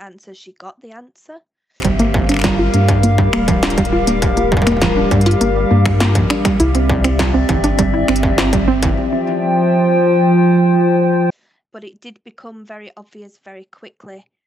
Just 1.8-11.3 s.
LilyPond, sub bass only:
\new Staff \with { instrumentName = "Sub bass" } { \clef bass \time 4/4 \key g \dorian \tempo 4 = 101 g,,4. g,4 d,,4.~ | d,,4. g,8 g,,8 g,4 r8 | c,4. g,,4 g,,4. | r1 | }